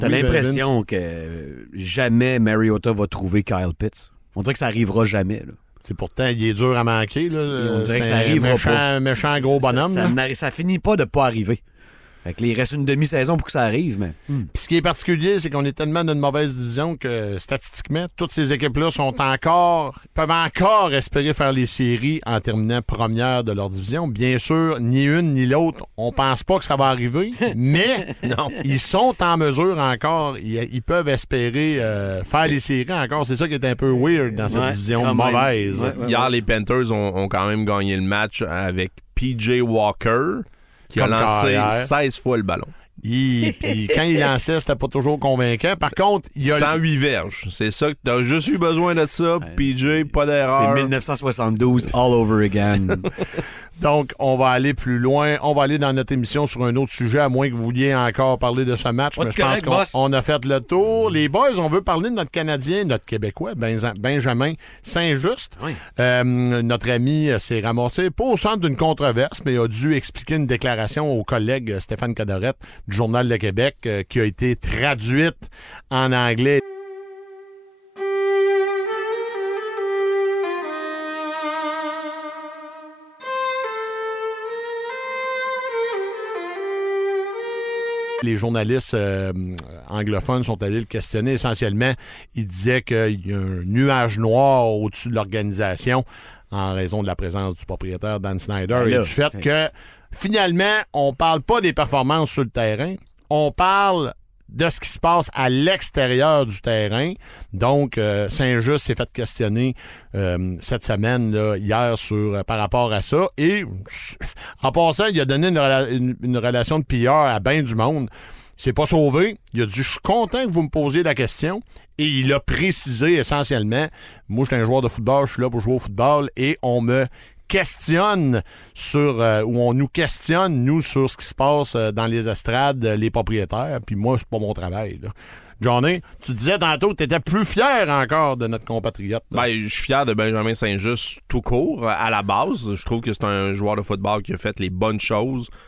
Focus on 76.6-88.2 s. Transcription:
76.60 77.37 G4 medium
77.97 78.84 G4 loud
78.89 79.10 A4 medium
79.12 79.32 A#4 medium
79.34 79.54 G4 medium
79.56 79.76 A4 medium
79.77 80.42 G4 loud
80.43 80.64 F4 medium
80.65 82.75 D#4 loud
83.22 83.61 C5 medium
83.64 84.49 A4 medium
84.48 84.89 A#4 medium
84.89 85.71 C5 medium
85.71 85.92 A#4 loud
85.93 86.14 G4 medium
86.15 86.34 A4 medium
86.35 86.55 F4 medium
86.55 87.36 G4 medium
87.36 88.16 A#4 loud
88.18 88.22 D5 loud

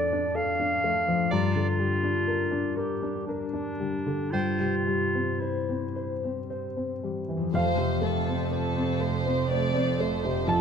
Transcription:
0.00 1.28 F2 soft
0.00 1.35 F2 medium
0.00 0.82 F3 soft
0.00 1.08 F3 soft
0.00 0.58 A3 soft
0.00 0.84 A3 soft
0.00 0.13 D4 soft
0.00 0.34 D4 soft
0.00 0.11 A4 soft
0.00 0.35 A4 soft
0.00 0.37 D5 medium
0.00 2.77 D5 soft
0.12 0.50 D4 soft
0.12 1.36 A4 soft
0.35 2.03 D4 soft
0.35 0.73 A4 soft
0.35 1.32 F5 medium
0.59 1.06 A3 soft
0.59 0.98 D4 soft
0.84 1.36 F3 soft
0.84 1.22 A3 soft
1.08 1.32 F3 soft
1.08 1.36 A3 soft
1.31 4.33 G2 medium
1.31 4.29 G2 soft
1.31 2.78 F4 medium
1.31 1.68 D5 soft
1.31 1.76 A#5 soft
1.56 1.94 D3 soft
1.56 3.80 D3 soft
1.79 2.18 G3 soft
1.79 3.54 G3 soft
2.04 2.42 D4 soft
2.04 3.27 D4 soft
2.28 2.67 A#4 soft
2.28 4.37 A#4 soft
2.51 2.91 D4 soft
2.51 3.02 G4 soft
2.77 3.26 G4 medium
2.77 3.17 A#4 soft
2.77 4.38 D5 soft
3.03 3.43 D4 soft
3.03 5.66 G4 soft
3.27 4.33 D4 medium
3.27 4.38 D4 soft
3.27 3.69 A#4 soft
3.53 4.06 G3 soft
3.53 3.95 D4 soft
3.80 4.38 D3 soft
3.80 4.22 G3 soft
4.06 4.33 D3 soft
4.06 4.86 G3 soft
4.31 7.50 G2 soft
4.31 7.58 G2 soft
4.31 5.41 F4 medium
4.31 4.75 C5 soft
4.31 4.83 G5 soft
4.60 7.58 C3 soft
4.60 4.86 G3 soft
4.87 5.30 G3 soft
4.87 6.76 G3 soft
5.14 6.49 C4 soft
5.14 5.58 C4 soft
5.40 6.49 E4 soft
5.40 5.94 C5 soft
5.40 5.85 C5 soft
5.68 6.12 C4 soft
5.68 6.21 G4 soft
5.95 7.49 C5 soft
5.95 6.39 C5 soft
6.23 6.66 C4 soft
6.23 7.58 G4 soft
6.50 7.45 C4 soft
6.50 6.92 C5 soft
6.77 7.28 G3 soft
6.77 7.19 C4 soft
7.03 7.58 E3 soft
7.03 7.44 G3 soft
7.29 7.54 E3 soft
7.29 7.58 G3 soft
7.37 10.29 F2 soft
7.41 10.61 F3 soft
7.46 10.48 C4 soft
7.51 10.61 F1 soft
7.51 10.61 F2 soft
7.51 10.44 F2 soft
7.51 7.77 A3 soft
7.51 7.77 A4 soft
7.51 10.50 C5 soft
7.51 7.99 C5 medium
7.55 10.44 F5 medium
7.78 8.17 C3 soft
7.78 8.03 C4 soft
7.78 8.03 C5 soft
8.02 8.42 A3 soft
8.02 8.27 A3 soft
8.02 8.51 A4 soft
8.02 8.28 A4 soft
8.27 8.52 C4 soft
8.27 8.68 C4 soft
8.27 8.52 C5 soft
8.52 8.75 A3 soft
8.52 8.75 A4 soft
8.52 9.00 A4 soft
8.52 8.92 C5 soft
8.75 9.01 C4 soft
8.75 9.16 C4 soft
8.75 9.01 C5 soft
9.00 9.26 A3 soft
9.00 9.26 A4 soft
9.00 9.50 C5 medium
9.00 9.41 C5 soft
9.26 9.51 C4 soft
9.26 9.65 C4 soft
9.26 9.50 C5 soft
9.51 9.74 A3 soft
9.51 9.74 A4 soft
9.51 9.90 C5 soft
9.51 9.99 D5 medium
9.75 9.99 C4 soft
9.75 10.14 C4 soft
9.75 9.99 C5 soft
9.99 10.24 A3 soft
9.99 10.39 A3 soft
9.99 10.24 A4 soft
9.99 10.48 C5 soft
10.23 10.48 C3 soft
10.23 10.48 C4 soft
10.23 10.48 C5 soft
10.31 10.61 F2 soft
10.39 10.61 D4 soft
10.44 10.61 F2 soft
10.44 10.61 F4 soft
10.44 10.61 A4 soft
10.44 10.61 A4 medium
10.44 10.61 A5 soft
10.49 10.61 A5 medium

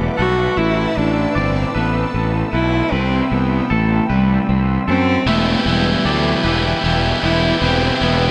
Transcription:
0.00 0.18 E2 medium
0.00 0.95 E3 medium
0.00 0.17 G3 medium
0.00 0.57 B3 medium
0.00 0.17 B4 medium
0.00 2.89 B4 medium
0.00 0.54 E5 medium
0.00 0.55 D6 medium
0.17 0.47 B1 medium
0.17 0.58 G3 medium
0.17 0.59 F#4 loud
0.17 0.57 A4 medium
0.57 0.85 A1 medium
0.57 2.53 A2 medium
0.57 0.99 E4 medium
0.57 1.35 E5 medium
0.57 2.90 A5 medium
0.57 2.90 E6 medium
0.96 1.25 A1 medium
0.96 1.35 E3 medium
0.96 1.38 D4 medium
1.35 1.64 G1 medium
1.35 3.31 E3 medium
1.35 1.76 C4 medium
1.35 1.74 D5 medium
1.75 2.03 A1 medium
1.75 2.52 A3 medium
1.75 2.12 B3 medium
1.75 2.52 B4 medium
2.14 2.42 A1 medium
2.14 2.93 B3 medium
2.53 2.81 B1 medium
2.53 2.93 A3 medium
2.53 2.94 E4 medium
2.53 2.91 B4 medium
2.92 3.20 C2 medium
2.92 4.88 C3 medium
2.92 3.31 C4 medium
2.92 3.70 B4 medium
2.92 5.25 G5 medium
2.92 8.31 E6 medium
3.31 3.60 C2 medium
3.31 3.70 E3 medium
3.31 3.73 B3 medium
3.70 3.99 A1 medium
3.70 6.05 E3 medium
3.70 4.10 A3 medium
3.70 4.09 A4 medium
4.09 4.38 C2 medium
4.09 4.47 G3 medium
4.09 4.87 B4 medium
4.49 4.77 C2 medium
4.49 5.27 C4 medium
4.88 5.16 F#2 medium
4.88 5.28 C4 loud
4.88 5.27 A4 medium
5.26 5.55 E1 medium
5.26 7.23 E2 medium
5.26 5.66 E3 medium
5.26 5.65 A3 medium
5.26 5.66 B3 medium
5.26 5.67 E4 medium
5.26 5.67 G4 medium
5.26 8.31 B4 medium
5.26 6.05 E5 medium
5.26 8.31 G5 medium
5.64 5.94 E1 medium
5.64 7.62 B2 medium
5.64 6.05 E3 medium
5.64 6.05 G3 medium
5.64 6.05 B3 medium
5.64 6.06 E4 medium
5.64 6.06 G4 medium
6.04 6.33 D2 medium
6.04 8.31 E3 medium
6.04 6.44 E3 medium
6.04 6.45 F#3 medium
6.04 6.44 B3 medium
6.04 6.45 E4 medium
6.04 6.44 G4 medium
6.04 6.44 D5 medium
6.43 6.73 E1 medium
6.43 6.83 E3 medium
6.43 7.22 G3 medium
6.43 6.83 B3 medium
6.43 6.84 E4 medium
6.43 6.83 G4 medium
6.43 7.23 B4 medium
6.83 7.12 E1 medium
6.83 7.22 E3 medium
6.83 7.23 B3 medium
6.83 7.23 E4 medium
6.83 7.23 G4 medium
7.23 7.51 E1 medium
7.23 7.61 E3 medium
7.23 8.31 G3 medium
7.23 7.61 B3 medium
7.23 7.62 E4 medium
7.23 7.60 E4 loud
7.23 7.62 G4 medium
7.23 7.62 B4 medium
7.62 7.90 E1 medium
7.62 8.31 E2 medium
7.62 8.00 E3 medium
7.62 8.01 B3 loud
7.62 8.04 C4 medium
7.62 8.01 E4 medium
7.62 8.01 G4 loud
7.62 8.31 B4 medium
8.01 8.29 E1 medium
8.01 8.31 B2 medium
8.01 8.31 E3 medium
8.01 8.31 B3 medium
8.01 8.31 E4 medium
8.01 8.31 G4 medium

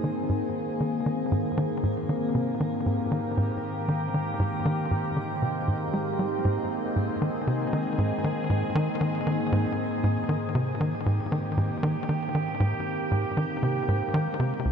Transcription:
0.00 14.61 G#2 medium
0.00 14.61 D#3 medium
0.00 0.12 D#3 medium
0.00 14.61 A#3 medium
0.00 14.61 C4 medium
0.00 2.33 G#4 medium
0.29 0.43 G#2 medium
0.80 1.01 D#3 medium
1.06 1.20 D#3 medium
1.32 1.46 G#2 medium
1.58 1.71 D#3 loud
1.83 1.97 G#2 medium
2.09 2.17 D#3 medium
2.34 2.55 C3 medium
2.34 6.43 G4 medium
2.60 2.74 D#3 medium
2.86 3.00 G#2 medium
3.12 3.20 D#3 medium
3.37 3.51 G#2 medium
3.88 4.09 D#3 medium
4.14 4.28 D#3 medium
4.40 4.53 G#2 loud
4.65 4.79 D#3 loud
4.91 5.05 G#2 medium
5.17 5.25 D#3 medium
5.42 5.63 C3 medium
5.68 5.76 G#2 medium
5.94 6.14 G#3 medium
6.19 6.27 G3 medium
6.45 6.59 G#2 medium
6.45 10.54 G#4 medium
6.96 7.10 G#2 medium
7.22 7.30 D#3 medium
7.47 7.68 C3 medium
7.73 7.87 D#3 medium
7.98 8.12 G#2 medium
8.24 8.33 D#3 medium
8.50 8.64 G#2 medium
8.75 8.89 D#3 loud
9.01 9.22 D#3 medium
9.27 9.41 D#3 medium
9.52 9.66 G#2 loud
10.04 10.18 G#2 medium
10.29 10.37 D#3 medium
10.55 10.76 C3 medium
10.55 14.64 G4 loud
10.81 10.94 D#3 medium
11.06 11.20 G#2 medium
11.32 11.40 D#3 medium
11.57 11.71 G#2 medium
11.83 11.97 D#3 loud
12.09 12.30 D#3 medium
12.35 12.48 D#3 medium
12.60 12.74 G#2 loud
13.11 13.25 G#2 medium
13.37 13.45 D#3 medium
13.63 13.83 C3 medium
13.88 14.02 G#2 medium
14.14 14.28 D#3 loud
14.40 14.53 C3 medium
14.65 14.71 C#2 medium
14.65 14.71 C#3 medium
14.65 14.71 G#3 medium
14.65 14.71 F4 medium
14.65 14.71 G#4 medium

